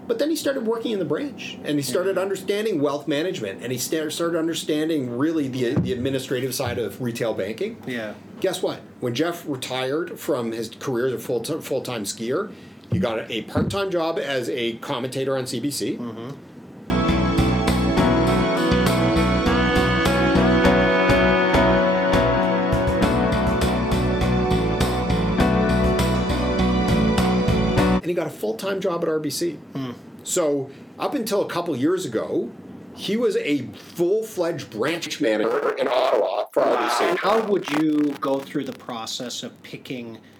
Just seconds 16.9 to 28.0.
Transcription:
16.90 17.97 E3 medium
16.90 17.93 G3 medium
16.90 17.94 A3 medium
16.90 18.57 B3 medium
16.90 17.09 C#4 medium
16.90 17.94 C#4 medium
16.90 17.34 E4 medium
16.90 17.94 E4 medium
16.90 22.99 E4 medium
16.90 17.38 G4 medium
16.90 17.94 A4 medium
16.90 17.93 A5 medium
16.90 22.99 C#6 medium
17.08 17.30 B1 loud
17.08 17.68 C#4 medium
17.08 cajon bass medium
17.08 cajon slap soft
17.38 17.59 B1 loud
17.38 18.04 G4 medium
17.38 cajon bass medium
17.38 tambourine medium
17.67 17.89 B1 loud
17.67 18.60 C#4 medium
17.67 cajon slap loud
17.67 tambourine medium
17.97 18.40 B1 loud
17.97 18.26 E3 medium
17.97 20.31 F#3 medium
17.97 18.04 A#3 medium
17.97 20.31 C#4 medium
17.97 20.32 E4 medium
17.97 22.99 B4 medium
17.97 22.99 F#5 medium
17.97 cajon bass loud
17.97 tambourine soft
18.04 20.33 B3 medium
18.27 20.64 E3 medium
18.27 18.59 A3 medium
18.27 19.76 F#4 medium
18.27 cajon slap medium
18.27 tambourine medium
18.57 18.88 B3 medium
18.57 19.16 B3 medium
18.57 cajon slap soft
18.57 tambourine soft
18.71 18.82 B1 loud
18.86 19.08 B1 loud
18.86 19.16 A3 medium
18.86 19.45 C#4 medium
18.86 cajon slap loud
18.86 tambourine medium
19.16 19.37 B1 medium
19.16 19.44 A3 medium
19.16 20.35 B3 medium
19.16 cajon slap soft
19.16 tambourine soft
19.46 19.67 B1 loud
19.46 20.08 B3 loud
19.46 20.05 C#4 medium
19.46 cajon bass medium
19.46 cajon slap medium
19.75 19.97 B1 loud
19.75 20.65 F#4 medium
19.75 cajon bass medium
19.75 tambourine medium
20.05 20.27 B1 loud
20.05 20.65 C#4 medium
20.05 20.36 C#4 loud
20.05 cajon slap loud
20.05 tambourine medium
20.34 20.56 B1 loud
20.34 20.62 F#3 medium
20.34 20.63 B3 medium
20.34 21.36 B3 medium
20.34 22.40 B3 loud
20.34 20.64 C#4 medium
20.34 20.65 E4 medium
20.34 tambourine soft
20.64 20.85 B1 loud
20.64 20.85 E3 loud
20.64 20.84 F#3 loud
20.64 20.85 B3 loud
20.64 20.85 C#4 loud
20.64 20.86 E4 loud
20.64 20.86 F#4 loud
20.64 cajon bass loud
20.64 cajon slap loud
21.08 21.30 B1 loud
21.08 21.29 F#3 loud
21.08 21.29 B3 loud
21.08 21.30 C#4 loud
21.08 21.30 E4 medium
21.08 cajon bass loud
21.08 cajon slap loud
21.53 21.74 B1 loud
21.53 21.74 F#3 loud
21.53 21.74 B3 loud
21.53 21.74 C#4 loud
21.53 21.75 E4 loud
21.53 cajon bass loud
21.53 cajon slap loud
22.12 22.34 B1 loud
22.12 22.33 F#3 loud
22.12 22.33 B3 loud
22.12 22.34 C#4 loud
22.12 22.34 E4 loud
22.12 cajon bass loud
22.12 cajon slap loud
22.43 cajon slap medium
22.72 cajon bass loud
22.87 cajon bass medium
23.01 23.24 B1 loud
23.01 28.01 F#3 medium
23.01 25.35 A3 medium
23.01 23.31 A3 medium
23.01 25.36 B3 medium
23.01 25.36 D4 medium
23.01 23.62 F#4 medium
23.01 25.37 F#4 medium
23.01 28.01 B4 medium
23.01 25.38 A5 medium
23.01 28.01 D6 medium
23.01 cajon bass loud
23.01 tambourine medium
23.32 23.53 B1 medium
23.32 24.50 A3 medium
23.32 cajon slap soft
23.32 tambourine soft
23.47 cajon bass medium
23.61 23.83 B1 loud
23.61 24.21 F#4 medium
23.61 cajon slap loud
23.61 tambourine medium
23.91 24.13 B1 medium
23.91 26.29 D4 medium
23.91 cajon bass loud
23.91 tambourine soft
24.21 24.42 B1 medium
24.21 24.80 F#4 medium
24.21 cajon bass medium
24.21 cajon slap soft
24.21 tambourine soft
24.51 24.72 A1 medium
24.51 25.10 A3 medium
24.51 cajon slap soft
24.51 tambourine soft
24.66 cajon slap soft
24.80 25.02 B1 medium
24.80 25.40 F#4 medium
24.80 cajon slap loud
24.80 tambourine medium
25.10 25.31 A1 loud
25.10 25.39 A3 medium
25.10 cajon slap soft
25.10 tambourine soft
25.38 25.61 B1 medium
25.38 27.73 A3 medium
25.38 25.69 A3 medium
25.38 27.73 B3 medium
25.38 27.74 D4 medium
25.38 25.99 F#4 medium
25.38 27.74 F#4 medium
25.38 27.76 B5 medium
25.38 cajon bass loud
25.38 tambourine medium
25.69 25.91 B1 medium
25.69 26.88 A3 medium
25.69 cajon slap soft
25.69 tambourine soft
25.84 cajon bass medium
25.99 26.21 B1 loud
25.99 26.15 E4 medium
25.99 cajon slap loud
25.99 tambourine medium
26.15 26.58 F#4 medium
26.29 26.51 B1 loud
26.29 28.01 D4 medium
26.29 cajon slap soft
26.29 tambourine soft
26.58 26.80 B1 loud
26.58 27.18 F#4 medium
26.58 cajon slap soft
26.58 tambourine soft
26.88 27.10 A1 medium
26.88 27.47 A3 medium
26.88 cajon bass medium
26.88 tambourine medium
27.03 cajon slap soft
27.18 27.39 B1 medium
27.18 27.78 F#4 medium
27.18 cajon slap loud
27.18 tambourine medium
27.48 27.69 A1 medium
27.48 27.84 A3 medium
27.48 cajon bass medium
27.76 27.99 B1 loud
27.76 28.01 F#3 medium
27.76 28.01 B3 medium
27.76 28.01 D4 medium
27.76 28.01 F#4 medium
27.76 28.01 F#5 medium
27.76 cajon bass loud
27.76 tambourine medium

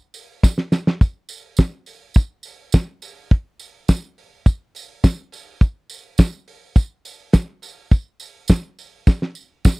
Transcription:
0.14 open hi-hat medium
0.14 tambourine medium
0.43 kick loud
0.43 snare medium
0.43 tambourine loud
0.58 snare medium
0.72 snare medium
0.72 tambourine medium
0.87 snare medium
1.01 kick loud
1.01 closed hi-hat medium
1.01 tambourine soft
1.29 open hi-hat medium
1.29 tambourine medium
1.57 kick loud
1.57 snare loud
1.57 closed hi-hat medium
1.57 tambourine medium
1.86 open hi-hat medium
1.86 tambourine soft
2.14 kick loud
2.14 closed hi-hat medium
2.14 tambourine medium
2.43 open hi-hat medium
2.43 tambourine medium
2.72 kick loud
2.72 snare loud
2.72 closed hi-hat medium
2.72 tambourine loud
3.02 open hi-hat medium
3.02 tambourine medium
3.31 kick loud
3.31 closed hi-hat medium
3.59 open hi-hat medium
3.59 tambourine medium
3.88 kick loud
3.88 snare loud
3.88 closed hi-hat medium
3.88 tambourine loud
4.18 open hi-hat medium
4.46 kick loud
4.46 closed hi-hat medium
4.46 tambourine medium
4.75 open hi-hat medium
4.75 tambourine medium
5.04 kick loud
5.04 snare loud
5.04 closed hi-hat medium
5.04 tambourine loud
5.32 open hi-hat medium
5.32 tambourine soft
5.61 kick loud
5.61 closed hi-hat medium
5.61 tambourine soft
5.89 open hi-hat medium
5.89 tambourine medium
6.18 kick loud
6.18 snare loud
6.18 closed hi-hat medium
6.18 tambourine medium
6.48 open hi-hat medium
6.76 kick loud
6.76 closed hi-hat medium
6.76 tambourine medium
7.05 open hi-hat medium
7.05 tambourine medium
7.33 kick loud
7.33 snare loud
7.33 closed hi-hat medium
7.33 tambourine loud
7.62 open hi-hat medium
7.62 tambourine medium
7.91 kick loud
7.91 closed hi-hat medium
7.91 tambourine soft
8.20 open hi-hat medium
8.20 tambourine medium
8.48 kick loud
8.48 snare loud
8.48 closed hi-hat medium
8.48 tambourine loud
8.79 open hi-hat medium
8.79 tambourine soft
9.07 kick loud
9.07 snare medium
9.07 tambourine medium
9.22 snare medium
9.35 tambourine medium
9.65 kick loud
9.65 snare medium
9.65 tambourine loud

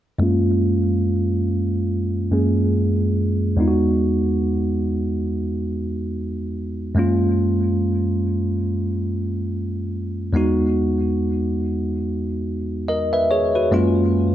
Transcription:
0.19 2.27 F#2 medium
0.19 2.27 G#3 medium
0.19 2.28 A#3 medium
0.19 2.28 C#4 medium
0.23 2.29 F4 medium
2.31 3.58 F#2 medium
2.31 3.57 G#3 soft
2.31 3.59 A#3 soft
2.31 3.59 C#4 soft
2.31 3.59 G#4 medium
3.57 6.91 E2 medium
3.57 6.92 G#3 medium
3.57 6.93 B3 medium
3.57 6.93 D#4 medium
3.61 3.67 F4 medium
3.68 6.97 F#4 medium
6.95 10.30 F#2 medium
6.95 10.30 G#3 medium
6.95 10.31 A#3 medium
6.95 10.31 C#4 medium
6.99 10.32 F4 medium
10.33 13.67 E2 medium
10.33 13.68 G#3 medium
10.33 13.69 B3 medium
10.33 13.69 D#4 medium
10.37 12.85 F#4 medium
12.88 13.12 A#4 medium
12.88 13.11 D#5 medium
13.13 13.30 B4 medium
13.13 13.29 E5 medium
13.31 13.54 G#4 medium
13.31 13.54 C#5 medium
13.55 13.95 F#4 medium
13.55 13.95 B4 medium
13.72 14.35 F#2 medium
13.72 14.35 G#3 medium
13.72 14.35 A#3 medium
13.72 14.35 C#4 medium
13.72 14.35 F4 medium

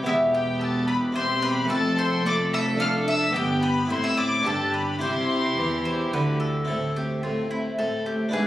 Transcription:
0.03 1.66 E1 medium
0.03 1.66 E2 medium
0.03 1.10 B3 medium
0.03 1.11 E4 medium
0.03 0.31 E4 medium
0.03 1.11 G4 medium
0.03 0.15 E5 loud
0.07 1.12 B3 medium
0.33 0.59 G4 medium
0.33 0.60 G5 loud
0.60 0.86 A4 medium
0.60 0.88 A5 loud
0.88 1.13 B4 medium
0.88 0.96 B5 loud
1.12 1.65 C4 medium
1.12 1.69 C4 medium
1.12 1.67 E4 medium
1.12 1.69 G4 medium
1.12 1.41 C5 loud
1.12 1.42 C6 loud
1.41 1.68 B4 loud
1.41 1.69 B5 loud
1.65 2.74 A3 medium
1.65 2.75 C4 medium
1.65 2.75 A4 medium
1.65 2.79 A4 medium
1.70 3.35 F1 medium
1.70 3.30 F2 medium
1.70 3.35 F2 medium
1.70 2.24 C4 medium
1.70 1.95 A4 loud
1.70 1.97 A5 loud
1.97 2.23 C5 medium
1.97 2.25 C6 loud
2.25 2.80 A3 medium
2.25 2.51 D5 loud
2.25 2.33 D6 loud
2.53 2.79 E5 loud
2.53 2.61 E6 loud
2.76 3.31 A3 medium
2.76 3.31 D4 medium
2.76 3.32 A4 medium
2.76 3.05 F5 loud
2.80 3.35 D4 medium
2.80 3.34 A4 medium
2.80 2.89 F6 loud
3.08 3.33 E5 loud
3.08 3.35 E6 loud
3.31 3.86 G1 medium
3.31 3.86 G2 medium
3.31 3.86 B3 medium
3.31 3.87 D4 medium
3.31 3.87 G4 medium
3.31 3.61 G5 loud
3.35 3.86 G2 medium
3.35 3.86 B3 medium
3.35 3.86 G4 medium
3.35 3.61 G4 loud
3.63 3.88 B4 medium
3.63 3.90 B5 loud
3.85 4.41 C4 medium
3.85 4.42 E4 medium
3.89 4.45 A1 medium
3.89 4.45 A2 medium
3.89 4.41 A2 medium
3.89 4.45 C4 medium
3.89 4.45 E4 medium
3.89 4.03 C5 medium
3.89 4.04 C6 loud
4.04 4.16 E5 loud
4.04 4.18 E6 loud
4.17 4.43 D5 loud
4.17 4.45 D6 loud
4.43 5.00 G1 medium
4.43 5.00 G2 medium
4.43 4.97 G2 medium
4.43 4.98 D4 medium
4.43 5.01 D4 medium
4.43 4.99 G4 medium
4.43 5.00 G4 medium
4.43 4.71 A4 medium
4.43 4.73 A5 loud
4.73 4.99 B4 medium
4.73 5.01 B5 medium
4.99 5.56 C2 medium
4.99 5.56 C3 medium
4.99 5.53 C3 medium
4.99 6.64 E4 medium
4.99 6.46 E4 medium
4.99 6.64 G4 medium
4.99 6.46 G4 medium
4.99 5.84 C5 medium
4.99 6.11 C6 loud
5.57 6.12 E2 medium
5.57 6.12 E3 medium
5.57 6.09 E3 medium
5.85 6.11 C5 medium
6.13 6.68 D2 medium
6.13 6.68 D3 medium
6.13 6.65 D3 medium
6.13 6.39 B4 medium
6.40 6.92 A4 medium
6.65 7.15 A2 medium
6.65 8.27 C4 soft
6.65 8.28 E4 soft
6.65 8.29 A4 soft
6.69 7.14 A2 soft
6.69 6.95 A3 soft
6.69 6.95 C4 soft
6.69 6.95 E5 soft
6.96 7.22 A3 soft
6.96 7.23 C4 soft
6.96 7.22 G4 medium
6.96 7.23 E5 soft
7.23 7.70 A2 medium
7.23 7.70 A2 soft
7.23 7.50 A3 soft
7.23 7.50 C4 soft
7.23 7.49 F4 medium
7.23 7.50 E5 soft
7.51 7.77 A3 soft
7.51 7.78 C4 soft
7.51 7.76 E4 medium
7.51 7.77 E5 soft
7.78 8.24 A2 soft
7.78 8.04 A3 soft
7.78 8.05 C4 soft
7.78 8.04 A4 medium
7.78 8.05 E5 soft
8.06 8.33 A3 soft
8.06 8.33 C4 soft
8.06 8.31 G4 medium
8.06 8.32 E5 soft
8.29 8.46 D4 soft
8.29 8.46 E4 soft
8.29 8.46 B4 soft
8.33 8.46 G#2 medium
8.33 8.46 G#2 soft
8.33 8.46 B3 soft
8.33 8.46 D4 soft
8.33 8.46 G#4 medium
8.33 8.46 E5 soft

